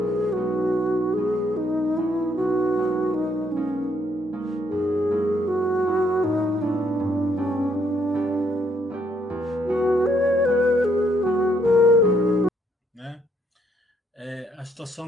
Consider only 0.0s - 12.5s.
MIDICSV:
0, 0, Header, 1, 3, 480
1, 0, Start_track
1, 0, Key_signature, 5, "major"
1, 0, Tempo, 805369
1, 1414, Time_signature, 3, 2, 24, 8
1, 1887, Tempo, 766284
1, 5727, Tempo, 788436
1, 7669, End_track
2, 0, Start_track
2, 0, Title_t, "Alto flute"
2, 0, Program_c, 0, 73
2, 0, Note_on_c, 0, 68, 45
2, 195, Note_on_c, 0, 66, 46
2, 204, Note_off_c, 0, 68, 0
2, 677, Note_on_c, 0, 68, 44
2, 686, Note_off_c, 0, 66, 0
2, 934, Note_on_c, 0, 63, 47
2, 943, Note_off_c, 0, 68, 0
2, 1176, Note_on_c, 0, 64, 45
2, 1185, Note_off_c, 0, 63, 0
2, 1403, Note_off_c, 0, 64, 0
2, 1406, Note_on_c, 0, 66, 50
2, 1872, Note_on_c, 0, 63, 47
2, 1881, Note_off_c, 0, 66, 0
2, 2106, Note_on_c, 0, 61, 40
2, 2116, Note_off_c, 0, 63, 0
2, 2358, Note_off_c, 0, 61, 0
2, 2844, Note_on_c, 0, 68, 58
2, 3335, Note_on_c, 0, 66, 57
2, 3344, Note_off_c, 0, 68, 0
2, 3811, Note_on_c, 0, 63, 59
2, 3820, Note_off_c, 0, 66, 0
2, 4048, Note_on_c, 0, 62, 49
2, 4057, Note_off_c, 0, 63, 0
2, 4523, Note_on_c, 0, 61, 54
2, 4533, Note_off_c, 0, 62, 0
2, 4754, Note_on_c, 0, 62, 56
2, 4763, Note_off_c, 0, 61, 0
2, 5477, Note_off_c, 0, 62, 0
2, 5952, Note_on_c, 0, 66, 65
2, 6194, Note_on_c, 0, 73, 67
2, 6203, Note_off_c, 0, 66, 0
2, 6431, Note_on_c, 0, 71, 65
2, 6440, Note_off_c, 0, 73, 0
2, 6670, Note_on_c, 0, 68, 64
2, 6679, Note_off_c, 0, 71, 0
2, 6905, Note_on_c, 0, 66, 65
2, 6914, Note_off_c, 0, 68, 0
2, 7137, Note_off_c, 0, 66, 0
2, 7140, Note_on_c, 0, 70, 77
2, 7387, Note_on_c, 0, 68, 64
2, 7396, Note_off_c, 0, 70, 0
2, 7641, Note_on_c, 0, 66, 73
2, 7650, Note_off_c, 0, 68, 0
2, 7669, Note_off_c, 0, 66, 0
2, 7669, End_track
3, 0, Start_track
3, 0, Title_t, "Harp"
3, 0, Program_c, 1, 46
3, 0, Note_on_c, 1, 35, 28
3, 0, Note_on_c, 1, 56, 23
3, 0, Note_on_c, 1, 66, 22
3, 0, Note_on_c, 1, 73, 27
3, 207, Note_off_c, 1, 56, 0
3, 214, Note_on_c, 1, 56, 24
3, 216, Note_on_c, 1, 59, 25
3, 219, Note_on_c, 1, 61, 22
3, 220, Note_on_c, 1, 63, 26
3, 564, Note_off_c, 1, 73, 0
3, 691, Note_off_c, 1, 56, 0
3, 693, Note_off_c, 1, 59, 0
3, 696, Note_on_c, 1, 56, 22
3, 697, Note_off_c, 1, 61, 0
3, 699, Note_off_c, 1, 63, 0
3, 703, Note_on_c, 1, 59, 23
3, 703, Note_on_c, 1, 61, 24
3, 707, Note_on_c, 1, 63, 25
3, 1172, Note_off_c, 1, 56, 0
3, 1175, Note_off_c, 1, 59, 0
3, 1175, Note_off_c, 1, 61, 0
3, 1179, Note_off_c, 1, 63, 0
3, 1180, Note_on_c, 1, 56, 21
3, 1181, Note_on_c, 1, 59, 25
3, 1184, Note_on_c, 1, 61, 21
3, 1186, Note_on_c, 1, 63, 27
3, 1411, Note_off_c, 1, 35, 0
3, 1418, Note_on_c, 1, 35, 29
3, 1650, Note_off_c, 1, 56, 0
3, 1655, Note_off_c, 1, 61, 0
3, 1656, Note_on_c, 1, 56, 24
3, 1659, Note_off_c, 1, 63, 0
3, 1659, Note_on_c, 1, 58, 25
3, 1662, Note_on_c, 1, 61, 23
3, 1666, Note_on_c, 1, 63, 26
3, 2054, Note_off_c, 1, 66, 0
3, 2127, Note_off_c, 1, 58, 0
3, 2129, Note_off_c, 1, 56, 0
3, 2132, Note_off_c, 1, 61, 0
3, 2134, Note_off_c, 1, 63, 0
3, 2135, Note_on_c, 1, 56, 24
3, 2137, Note_on_c, 1, 58, 25
3, 2138, Note_on_c, 1, 61, 25
3, 2142, Note_on_c, 1, 63, 27
3, 2606, Note_off_c, 1, 56, 0
3, 2609, Note_off_c, 1, 58, 0
3, 2613, Note_on_c, 1, 56, 24
3, 2615, Note_off_c, 1, 61, 0
3, 2616, Note_off_c, 1, 63, 0
3, 2617, Note_on_c, 1, 58, 25
3, 2622, Note_on_c, 1, 61, 27
3, 2624, Note_on_c, 1, 63, 29
3, 2857, Note_on_c, 1, 42, 36
3, 2878, Note_off_c, 1, 35, 0
3, 2881, Note_off_c, 1, 59, 0
3, 2882, Note_off_c, 1, 63, 0
3, 3094, Note_off_c, 1, 56, 0
3, 3098, Note_off_c, 1, 58, 0
3, 3100, Note_off_c, 1, 61, 0
3, 3102, Note_on_c, 1, 56, 28
3, 3104, Note_on_c, 1, 58, 31
3, 3109, Note_on_c, 1, 61, 28
3, 3110, Note_on_c, 1, 64, 30
3, 3568, Note_off_c, 1, 56, 0
3, 3570, Note_off_c, 1, 58, 0
3, 3573, Note_off_c, 1, 61, 0
3, 3574, Note_on_c, 1, 56, 27
3, 3578, Note_off_c, 1, 64, 0
3, 3580, Note_on_c, 1, 58, 28
3, 3581, Note_on_c, 1, 61, 28
3, 3585, Note_on_c, 1, 64, 29
3, 3806, Note_on_c, 1, 45, 41
3, 3831, Note_off_c, 1, 56, 0
3, 3832, Note_off_c, 1, 42, 0
3, 3832, Note_off_c, 1, 58, 0
3, 4048, Note_off_c, 1, 61, 0
3, 4050, Note_on_c, 1, 57, 28
3, 4053, Note_off_c, 1, 64, 0
3, 4055, Note_on_c, 1, 61, 28
3, 4056, Note_on_c, 1, 59, 28
3, 4060, Note_on_c, 1, 64, 31
3, 4287, Note_on_c, 1, 43, 37
3, 4302, Note_off_c, 1, 45, 0
3, 4309, Note_off_c, 1, 61, 0
3, 4311, Note_off_c, 1, 64, 0
3, 4514, Note_off_c, 1, 57, 0
3, 4518, Note_off_c, 1, 59, 0
3, 4521, Note_on_c, 1, 57, 30
3, 4524, Note_on_c, 1, 59, 31
3, 4528, Note_on_c, 1, 62, 31
3, 4528, Note_on_c, 1, 67, 35
3, 4995, Note_off_c, 1, 57, 0
3, 4997, Note_off_c, 1, 59, 0
3, 4998, Note_off_c, 1, 62, 0
3, 5001, Note_on_c, 1, 57, 31
3, 5002, Note_off_c, 1, 67, 0
3, 5006, Note_on_c, 1, 59, 32
3, 5006, Note_on_c, 1, 62, 31
3, 5010, Note_on_c, 1, 67, 32
3, 5475, Note_off_c, 1, 59, 0
3, 5477, Note_off_c, 1, 57, 0
3, 5478, Note_on_c, 1, 59, 34
3, 5482, Note_off_c, 1, 62, 0
3, 5484, Note_off_c, 1, 67, 0
3, 5485, Note_on_c, 1, 57, 34
3, 5490, Note_on_c, 1, 62, 31
3, 5503, Note_on_c, 1, 67, 36
3, 5728, Note_on_c, 1, 40, 45
3, 5744, Note_off_c, 1, 43, 0
3, 5745, Note_off_c, 1, 57, 0
3, 5748, Note_off_c, 1, 62, 0
3, 5748, Note_off_c, 1, 67, 0
3, 5961, Note_off_c, 1, 59, 0
3, 5964, Note_on_c, 1, 56, 36
3, 5967, Note_on_c, 1, 59, 36
3, 5970, Note_on_c, 1, 61, 34
3, 5973, Note_on_c, 1, 66, 39
3, 6437, Note_off_c, 1, 56, 0
3, 6439, Note_off_c, 1, 59, 0
3, 6441, Note_off_c, 1, 61, 0
3, 6441, Note_on_c, 1, 59, 33
3, 6442, Note_off_c, 1, 66, 0
3, 6444, Note_on_c, 1, 56, 34
3, 6448, Note_on_c, 1, 61, 35
3, 6456, Note_on_c, 1, 66, 39
3, 6912, Note_off_c, 1, 56, 0
3, 6914, Note_off_c, 1, 59, 0
3, 6917, Note_off_c, 1, 61, 0
3, 6918, Note_off_c, 1, 66, 0
3, 6918, Note_on_c, 1, 56, 36
3, 6923, Note_on_c, 1, 59, 33
3, 6923, Note_on_c, 1, 61, 32
3, 6926, Note_on_c, 1, 66, 36
3, 7156, Note_on_c, 1, 35, 41
3, 7174, Note_off_c, 1, 40, 0
3, 7174, Note_off_c, 1, 56, 0
3, 7387, Note_off_c, 1, 59, 0
3, 7392, Note_off_c, 1, 61, 0
3, 7392, Note_on_c, 1, 54, 35
3, 7396, Note_on_c, 1, 59, 38
3, 7398, Note_on_c, 1, 61, 38
3, 7403, Note_on_c, 1, 63, 44
3, 7669, Note_off_c, 1, 35, 0
3, 7669, Note_off_c, 1, 54, 0
3, 7669, Note_off_c, 1, 59, 0
3, 7669, Note_off_c, 1, 61, 0
3, 7669, Note_off_c, 1, 63, 0
3, 7669, Note_off_c, 1, 66, 0
3, 7669, End_track
0, 0, End_of_file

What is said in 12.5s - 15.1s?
né, é, a situação